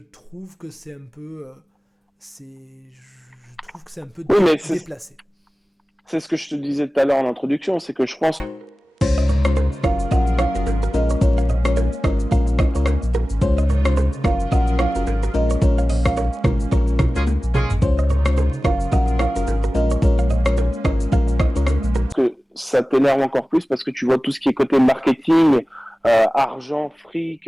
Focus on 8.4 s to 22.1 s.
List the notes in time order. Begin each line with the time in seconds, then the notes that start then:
9.01 C#2 C3 C#3 G#3 C#4 D#4 F4 C5 C#5, kick, crash, low conga, shaker
9.18 C5 D#5, shaker
9.29 A#4 C#5, low conga, shaker
9.45 G#3 C#4 F4 C5, cross-stick, shaker
9.56 G#4 C5, high bongo, shaker
9.72 shaker
9.83 F#1 F#3 C#4 F4 G#4 A#4 C#5 F5, kick, cross-stick, low bongo, shaker
9.99 shaker
10.11 A#1 F#3 C#4 F4 A#4 D#5 F#5, kick, low conga, shaker
10.27 shaker
10.39 A#4 C#5 F5, cross-stick, low bongo, shaker
10.54 F#1 F#3 C#4 F4 F#4 A#4, shaker
10.66 G#1, high bongo, shaker
10.82 F#4 A#4, shaker
10.94 A#1 G#3 A#3 C#4 F4 A#4 D#5, high bongo, shaker
11.10 A#4 C#5, shaker
11.21 A#1 G#3 C#4 F4 A#4 C#5, kick, low conga, shaker
11.38 C#5 F5, shaker
11.49 C5 D#5, low conga, shaker
11.65 G#3 C#4 F4 A#4 C#5, cross-stick, shaker
11.76 A#4 C#5, high bongo, shaker
11.93 shaker
12.04 G#1 G#3 C#4 F4 A#4 C5 D#5, kick, cross-stick, low bongo, shaker
12.20 shaker
12.31 A#1 G#3 C#4 F4 A#4 C#5 F5, kick, low conga, shaker
12.47 shaker
12.59 C5 D#5, kick, cross-stick, low bongo, shaker
12.75 C#2 G#3 C#4 F4 A#4 C#5, shaker
12.86 cross-stick, high bongo, shaker
13.03 A#1, shaker
13.14 F#4 A#4, high bongo, shaker
13.30 G#1, shaker
13.41 C#2 C3 C#3 G#3 C#4 D#4 F4 C5 C#5, kick, low conga, shaker
13.58 C5 D#5, shaker
13.69 A#4 C#5, low conga, shaker
13.85 G#3 C#4 F4 C5, cross-stick, shaker
13.97 G#4 C5, high bongo, shaker
14.13 shaker
14.24 F#1 F#3 C#4 F4 G#4 A#4 C#5 F5, kick, cross-stick, low bongo, shaker
14.40 shaker
14.51 A#1 F#3 C#4 F4 A#4 D#5 F#5, kick, low conga, shaker
14.67 shaker
14.79 A#4 C#5 F5, cross-stick, low bongo, shaker
14.95 F#1 F#3 C#4 F4 F#4 A#4, shaker
15.07 G#1, high bongo, shaker
15.23 F#4 A#4, shaker
15.34 A#1 G#3 A#3 C#4 F4 A#4 D#5, high bongo, shaker
15.50 A#4 C#5, shaker
15.61 A#1 G#3 C#4 F4 A#4 C#5, kick, low conga, shaker
15.78 C#5 F5, shaker
15.89 C5 D#5, open hi-hat, low conga, shaker
16.05 G#3 C#4 F4 A#4 F5, kick, cross-stick, shaker
16.17 A#4 C#5, high bongo, shaker
16.33 shaker
16.44 G#1 G#3 C#4 F4 F#4 A#4, kick, cross-stick, mid tom, high bongo, low bongo, shaker
16.60 shaker
16.71 A#1 G#3 C#4 F4 A#4 C#5, kick, low conga, shaker
16.87 shaker
16.99 F#4 A#4, kick, cross-stick, mid tom, low bongo, shaker
17.15 C#2 G#3 C#4 F4 F#4 G#4 A#4, shaker
17.27 high tom, high bongo, shaker
17.43 A#1, shaker
17.54 G#3 C#4 F4 G#4, mid tom, high bongo, shaker
17.70 G#1, floor tom, shaker
17.82 C#2 C3 C#3 G#3 C#4 D#4 F4 C5 C#5, kick, low conga, shaker
17.98 C5 D#5, shaker
18.10 A#4 C#5, low conga, shaker
18.25 G#3 C#4 F4 C5, cross-stick, shaker
18.37 G#4 C5, high bongo, shaker
18.53 shaker
18.64 F#1 F#3 C#4 F4 G#4 A#4 C#5 F5, kick, cross-stick, low bongo, shaker
18.80 shaker
18.92 A#1 F#3 C#4 F4 A#4 D#5 F#5, kick, low conga, shaker
19.08 shaker
19.19 A#4 C#5 F5, cross-stick, low bongo, shaker
19.35 F#1 F#3 C#4 F4 F#4 A#4, shaker
19.47 G#1, high bongo, shaker
19.63 F#4 A#4, shaker
19.74 A#1 G#3 A#3 C#4 F4 A#4 D#5, high bongo, shaker
19.90 A#4 C#5, shaker
20.02 A#1 G#3 C#4 F4 A#4 C#5, kick, low conga, shaker
20.19 C#5 F5, shaker
20.30 C5 D#5, low conga, shaker
20.45 G#3 C#4 F4 A#4 C#5, cross-stick, shaker
20.57 A#4 C#5, high bongo, shaker
20.73 shaker
20.84 G#1 G#3 C#4 F4 A#4 C5 D#5, kick, cross-stick, low bongo, shaker
21.00 shaker
21.12 A#1 G#3 C#4 F4 A#4 C#5 F5, kick, low conga, shaker
21.28 shaker
21.39 C5 D#5, kick, cross-stick, low bongo, shaker
21.55 C#2 G#3 C#4 F4 A#4 C#5, shaker
21.67 cross-stick, high bongo, shaker
21.83 A#1, shaker
21.95 F#4 A#4, high bongo, shaker